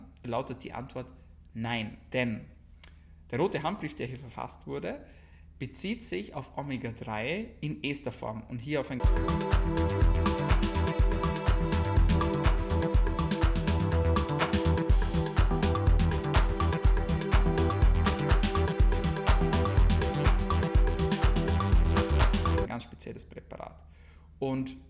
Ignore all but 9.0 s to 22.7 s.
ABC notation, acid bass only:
X:1
M:4/4
L:1/16
Q:1/4=123
K:Em
V:1 name="Acid bass" clef=bass
z E,, D,, z E,, E,, E,, G,, E,, E,, D,, D, z E,, E,, E, | z E,, D,, z E,, E,, E,, G,, E,, E,, D,, D, E, E,, E,, E, | z E,, D,, z E,, E,, E,, G,, E,, E,, D,, D, E, E,, E,, E, | z E,, D,, z E,, E,, E,, G,, E,, E,, D,, D, E, E,, E,, E, |
z E,, D,, z E,, E,, E,, G,, E,, E,, D,, D, E, E,, E,, E, | z E,, D,, z E,, E,, E,, G,, E,, E,, D,, D, z E,, E,, E, | z E,, D,, z E,, E,, E,, G,, E,, E,, E,, D,, G,, E,, E,, E,,, |]